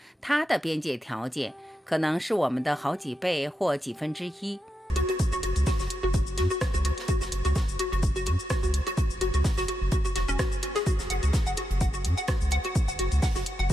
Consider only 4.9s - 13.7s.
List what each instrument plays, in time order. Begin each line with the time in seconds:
Already playing: sub bass C#2
4.96 synth arpeggio sound F#4, closed hi-hat
5.09 synth arpeggio sound F#4, closed hi-hat
5.19 kick, closed hi-hat, cabasa
5.32 sub bass F#1, synth arpeggio sound F#4, cabasa
5.43 sub bass F#1, synth arpeggio sound F#4, closed hi-hat
5.56 sub bass C#2, closed hi-hat, cabasa
5.66 synth arpeggio sound F#4, kick, snare, open hi-hat, cabasa
5.80 sub bass F#1, synth arpeggio sound F#4, snare, cabasa
5.90 closed hi-hat
6.03 sub bass F#1, synth arpeggio sound F#4
6.14 synth arpeggio sound F#4, kick, closed hi-hat, cabasa
6.27 cabasa
6.38 sub bass F#2, synth arpeggio sound F#4, snare, closed hi-hat
6.50 synth arpeggio sound F#4, cabasa
6.61 kick, cross-stick, snare, closed hi-hat, cabasa
6.74 sub bass C#2, synth arpeggio sound F#4, cabasa
6.85 synth arpeggio sound F#4, closed hi-hat
6.98 snare, closed hi-hat
7.08 synth arpeggio sound F#4, kick, closed hi-hat, cabasa
7.21 sub bass F#1, synth arpeggio sound F#4, snare, cabasa
7.32 sub bass F#1, closed hi-hat
7.45 sub bass C#2, synth arpeggio sound F#4, closed hi-hat, cabasa
7.56 synth arpeggio sound F#4, kick, snare, closed hi-hat, cabasa
7.69 sub bass F#1, cabasa
7.79 synth arpeggio sound F#4, closed hi-hat
7.92 sub bass F#1, synth arpeggio sound F#4, closed hi-hat
8.03 kick, closed hi-hat, cabasa
8.16 synth arpeggio sound F#4, cabasa
8.26 sub bass F#2, synth arpeggio sound F#4, closed hi-hat
8.39 cabasa
8.50 synth arpeggio sound F#4, kick, cross-stick, snare, closed hi-hat, cabasa
8.63 sub bass C#2, synth arpeggio sound F#4, cabasa
8.74 closed hi-hat
8.87 synth arpeggio sound F#4, closed hi-hat
8.97 synth arpeggio sound F#4, kick, closed hi-hat, cabasa
9.10 sub bass F#1, cabasa
9.21 sub bass F#1, synth arpeggio sound F#4, closed hi-hat
9.34 sub bass C#2, synth arpeggio sound F#4, closed hi-hat, cabasa
9.44 kick, snare, open hi-hat, cabasa
9.58 sub bass F#1, synth arpeggio sound F#4, snare, cabasa
9.68 synth arpeggio sound F#4, closed hi-hat
9.81 sub bass F#1
9.92 synth arpeggio sound F#4, kick, closed hi-hat, cabasa
10.05 synth arpeggio sound F#4, cabasa
10.16 sub bass E1, synth arpeggio sound F#4, snare, closed hi-hat
10.28 sub bass E1, synth arpeggio sound C#4, cabasa
10.39 synth arpeggio sound F#4, kick, cross-stick, snare, closed hi-hat, cabasa
10.52 cabasa
10.63 synth arpeggio sound F#4, closed hi-hat
10.75 synth arpeggio sound G#4, snare, closed hi-hat, cabasa
10.86 synth arpeggio sound F#4, kick, closed hi-hat, cabasa
10.99 sub bass F#1, snare, cabasa
11.10 sub bass F#1, synth arpeggio sound F#5, closed hi-hat
11.23 sub bass C#2, synth arpeggio sound F#4, closed hi-hat, cabasa
11.33 kick, snare, closed hi-hat, cabasa
11.47 sub bass F#1, synth arpeggio sound F#5, cabasa
11.57 synth arpeggio sound F#4, closed hi-hat
11.70 sub bass F#1, closed hi-hat
11.81 synth arpeggio sound F#5, kick, closed hi-hat, cabasa
11.94 synth arpeggio sound F#4, cabasa
12.05 sub bass F#2, closed hi-hat
12.17 synth arpeggio sound F#5, cabasa
12.28 synth arpeggio sound F#4, kick, cross-stick, snare, closed hi-hat, cabasa
12.41 sub bass C#2, cabasa
12.51 synth arpeggio sound F#5, closed hi-hat
12.64 synth arpeggio sound F#4, closed hi-hat
12.75 kick, closed hi-hat, cabasa
12.88 sub bass F#1, synth arpeggio sound F#5, cabasa
12.99 sub bass F#1, synth arpeggio sound F#4, closed hi-hat
13.12 sub bass C#2, closed hi-hat, cabasa
13.22 synth arpeggio sound F#5, kick, snare, open hi-hat, cabasa
13.35 sub bass F#1, synth arpeggio sound F#4, snare, cabasa
13.46 closed hi-hat
13.59 sub bass F#1, synth arpeggio sound F#5